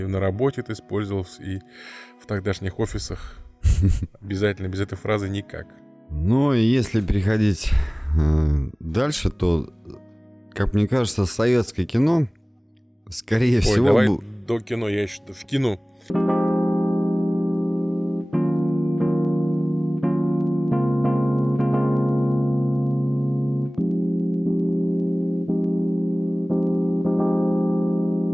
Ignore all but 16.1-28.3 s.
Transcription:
16.14 16.27 F3 loud
16.14 16.27 G#3 medium
16.14 16.27 C4 medium
16.14 16.28 D#4 medium
16.14 16.28 G4 loud
16.28 18.19 F3 medium
16.28 18.19 G#3 medium
16.28 18.19 C4 medium
16.28 18.19 D#4 medium
16.28 18.20 G4 loud
18.33 18.97 D#3 loud
18.33 18.97 F#3 medium
18.33 18.97 A#3 medium
18.33 18.97 C#4 medium
18.33 18.97 F4 loud
19.00 19.96 D#3 loud
19.00 19.96 F#3 medium
19.00 19.96 A#3 medium
19.00 19.97 C#4 medium
19.00 19.97 F4 loud
20.03 20.71 D#3 medium
20.03 20.71 F#3 medium
20.03 20.71 A#3 medium
20.03 20.72 C#4 medium
20.03 20.72 F4 loud
20.71 21.03 C#3 medium
20.71 21.03 G#3 medium
20.71 21.04 A#3 medium
20.71 21.04 C4 medium
20.71 21.04 F4 loud
21.04 21.54 C#3 medium
21.04 21.54 G#3 medium
21.04 21.54 A#3 medium
21.04 21.54 C4 medium
21.04 21.55 F4 loud
21.59 21.72 C#3 medium
21.59 21.72 G#3 medium
21.59 21.72 A#3 medium
21.59 21.73 C4 medium
21.59 21.73 F4 loud
21.73 23.64 C#3 medium
21.73 23.64 G#3 medium
21.73 23.64 A#3 medium
21.73 23.65 C4 medium
21.73 23.65 F4 loud
23.78 24.42 F3 loud
23.78 24.42 G#3 medium
23.78 24.42 C4 medium
23.78 24.42 D#4 medium
23.78 24.42 G4 loud
24.45 25.41 F3 medium
24.45 25.41 G#3 medium
24.45 25.42 C4 medium
24.45 25.42 D#4 medium
24.45 25.42 G4 loud
25.48 26.44 F3 medium
25.48 26.44 G#3 medium
25.48 26.44 C4 medium
25.48 26.44 D#4 medium
25.48 26.44 G4 medium
26.50 26.99 F3 medium
26.50 27.00 G#3 medium
26.50 27.00 C4 medium
26.50 27.00 D#4 medium
26.50 27.00 G4 loud
27.05 27.17 F3 medium
27.05 27.18 G#3 medium
27.05 27.18 C4 medium
27.05 27.18 D#4 medium
27.05 27.19 G4 loud
27.18 28.33 F3 medium
27.18 28.33 G#3 medium
27.18 28.33 C4 medium
27.18 28.33 D#4 medium
27.18 28.33 G4 loud

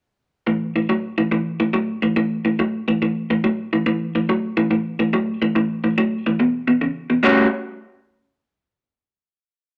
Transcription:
0.47 0.73 A2 medium
0.47 0.73 E3 medium
0.76 0.88 A2 medium
0.76 0.88 E3 medium
0.89 1.15 A2 medium
0.89 1.15 F#3 medium
1.18 1.30 A2 medium
1.18 1.30 E3 medium
1.31 1.57 A2 medium
1.31 1.58 E3 medium
1.60 1.72 A2 medium
1.60 1.73 E3 medium
1.73 2.00 A2 medium
1.73 2.00 F#3 medium
2.02 2.15 A2 medium
2.02 2.15 E3 medium
2.16 2.42 A2 medium
2.16 2.43 E3 medium
2.45 2.57 A2 medium
2.45 2.58 E3 medium
2.59 2.85 A2 medium
2.59 2.85 F#3 medium
2.88 3.00 A2 medium
2.88 3.01 E3 medium
3.02 3.28 A2 medium
3.02 3.28 E3 medium
3.30 3.43 A2 medium
3.30 3.43 E3 medium
3.44 3.70 A2 medium
3.44 3.70 F#3 medium
3.73 3.85 A2 medium
3.73 3.85 E3 medium
3.86 4.12 A2 medium
3.86 4.12 E3 medium
4.15 4.27 A2 medium
4.15 4.28 E3 medium
4.29 4.55 A2 medium
4.29 4.55 F#3 medium
4.57 4.70 A2 medium
4.57 4.70 E3 medium
4.71 4.97 A2 medium
4.71 4.97 E3 medium
4.99 5.12 A2 medium
4.99 5.12 E3 medium
5.13 5.39 A2 medium
5.13 5.39 F#3 medium
5.42 5.54 A2 medium
5.42 5.54 E3 medium
5.55 5.81 A2 medium
5.55 5.81 E3 medium
5.84 5.96 A2 medium
5.84 5.96 E3 medium
5.98 6.23 A2 medium
5.98 6.24 F#3 medium
6.26 6.39 A2 medium
6.26 6.39 E3 medium
6.40 6.65 E2 medium
6.40 6.66 B2 medium
6.68 6.80 E2 medium
6.68 6.80 B2 medium
6.81 7.07 E2 medium
6.81 7.07 C#3 medium
7.10 7.22 E2 medium
7.10 7.22 B2 medium
7.23 7.46 A2 medium
7.23 7.46 G3 medium
7.23 7.47 C#4 medium
7.23 7.47 F#4 medium

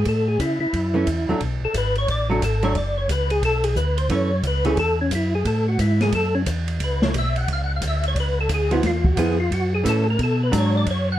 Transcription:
0.05 0.38 A2 medium
0.05 0.28 A4 medium
0.05 kick soft
0.05 ride medium
0.28 0.40 G#4 medium
0.39 0.59 C#3 medium
0.39 0.59 E4 medium
0.39 kick soft
0.39 hi-hat pedal medium
0.39 ride medium
0.60 0.67 C#3 soft
0.60 1.37 E4 medium
0.73 1.06 F#2 medium
0.73 kick soft
0.73 ride medium
0.94 1.05 E3 medium
0.94 1.06 A3 medium
0.94 1.06 C#4 medium
1.07 1.27 E2 medium
1.07 kick soft
1.07 hi-hat pedal medium
1.07 ride medium
1.29 1.35 E2 soft
1.29 1.40 F#3 medium
1.29 1.40 A3 medium
1.29 1.41 D4 medium
1.40 1.60 B1 medium
1.40 kick soft
1.40 ride medium
1.61 1.68 B1 soft
1.61 1.75 A4 medium
1.74 2.07 G#1 medium
1.74 1.97 B4 medium
1.74 kick soft
1.74 hi-hat pedal medium
1.74 ride medium
1.95 2.09 C#5 medium
1.95 ride soft
2.08 2.41 A1 medium
2.08 2.30 D5 loud
2.08 kick soft
2.08 ride medium
2.30 2.41 F#3 medium
2.30 2.42 A3 medium
2.30 2.42 D4 medium
2.30 2.42 F#4 medium
2.42 2.74 G#1 medium
2.42 2.64 A4 medium
2.42 kick soft
2.42 hi-hat pedal medium
2.42 ride medium
2.63 2.74 F#3 medium
2.63 2.75 A3 medium
2.63 2.75 D4 medium
2.63 2.76 C#5 loud
2.63 ride soft
2.75 3.08 F#1 medium
2.75 2.97 D5 medium
2.75 kick soft
2.75 ride medium
2.98 3.09 C#5 loud
3.09 3.42 C#2 medium
3.09 3.31 B4 medium
3.09 kick soft
3.09 hi-hat pedal medium
3.09 ride medium
3.30 3.43 G#4 medium
3.30 ride soft
3.42 3.75 B1 medium
3.42 3.65 A4 loud
3.42 kick soft
3.42 ride medium
3.64 3.76 G#4 medium
3.64 ride medium
3.76 4.09 D2 loud
3.76 3.97 B4 medium
3.76 kick soft
3.76 hi-hat pedal medium
3.97 4.10 C5 loud
3.97 ride soft
4.09 4.43 F#2 medium
4.09 4.30 E3 medium
4.09 4.30 A3 medium
4.09 4.30 C#4 medium
4.09 4.43 C#5 loud
4.09 kick soft
4.09 ride medium
4.43 4.77 C#2 loud
4.43 4.66 B4 medium
4.43 kick soft
4.43 hi-hat pedal medium
4.43 ride medium
4.65 4.76 E3 medium
4.65 4.77 A3 medium
4.65 4.77 C#4 medium
4.65 4.78 G#4 loud
4.65 ride soft
4.77 5.10 E2 medium
4.77 4.99 A4 loud
4.77 kick soft
4.77 ride medium
5.01 5.12 C#4 medium
5.11 5.44 F#2 medium
5.11 kick soft
5.11 hi-hat pedal medium
5.11 ride medium
5.15 5.34 E4 medium
5.35 5.46 G#4 loud
5.45 5.78 A2 medium
5.45 5.67 A4 medium
5.45 kick soft
5.45 ride medium
5.68 5.80 F#4 medium
5.79 6.12 G#2 medium
5.79 6.01 E4 medium
5.79 kick soft
5.79 hi-hat pedal soft
5.79 ride medium
6.01 6.13 G#4 loud
6.01 snare soft
6.01 ride soft
6.12 6.46 F#2 medium
6.12 6.35 A4 medium
6.12 kick soft
6.12 ride medium
6.35 6.42 C#4 medium
6.46 6.80 E2 medium
6.46 kick soft
6.46 hi-hat pedal medium
6.46 ride medium
6.68 ride soft
6.80 7.13 C#2 medium
6.80 7.03 B4 medium
6.80 kick soft
6.80 ride medium
7.02 7.14 C#5 medium
7.02 snare medium
7.14 7.47 B1 medium
7.14 kick soft
7.14 hi-hat pedal soft
7.14 ride medium
7.18 7.37 E5 medium
7.36 7.49 F#5 loud
7.36 ride soft
7.48 7.81 C#2 medium
7.48 kick soft
7.48 ride medium
7.53 7.62 F5 medium
7.64 7.73 F#5 medium
7.76 7.85 F5 medium
7.81 8.15 D2 medium
7.81 kick soft
7.81 hi-hat pedal medium
7.81 ride medium
7.87 8.06 E5 medium
8.03 ride soft
8.08 8.18 C#5 loud
8.15 8.48 C#2 medium
8.15 kick soft
8.15 ride medium
8.20 8.39 B4 medium
8.41 8.51 A4 medium
8.49 8.82 D2 medium
8.49 kick soft
8.49 hi-hat pedal medium
8.49 ride medium
8.54 8.73 G#4 medium
8.71 8.82 F3 medium
8.71 8.83 B3 medium
8.71 8.83 E4 medium
8.71 8.84 F#4 loud
8.71 ride soft
8.83 9.16 E2 medium
8.83 9.06 F4 medium
8.83 kick soft
8.83 snare soft
8.83 ride medium
9.04 9.17 F#4 medium
9.04 kick medium
9.17 9.50 F2 loud
9.17 9.37 F3 medium
9.17 9.37 B3 medium
9.17 9.37 E4 medium
9.17 9.39 G#4 medium
9.17 kick soft
9.17 hi-hat pedal medium
9.17 ride medium
9.40 9.51 F4 loud
9.51 9.84 F#2 medium
9.51 9.73 F#4 medium
9.51 kick soft
9.51 ride medium
9.74 9.86 G#4 loud
9.84 10.18 A2 medium
9.84 10.04 E3 medium
9.84 10.04 A3 medium
9.84 10.04 C#4 medium
9.84 kick soft
9.84 hi-hat pedal medium
9.84 ride medium
9.89 10.08 A4 medium
10.10 10.21 A#4 loud
10.19 10.52 B2 medium
10.19 kick soft
10.19 ride medium
10.23 10.42 A4 medium
10.43 10.54 B4 medium
10.52 10.86 G#2 medium
10.52 10.86 F#3 medium
10.52 10.86 D4 medium
10.52 kick soft
10.52 hi-hat pedal medium
10.52 ride medium
10.58 10.76 C#5 medium
10.77 10.88 D5 loud
10.86 11.19 F#2 medium
10.86 11.09 C#5 medium
10.86 kick soft
10.86 ride medium
11.12 11.18 F#5 loud

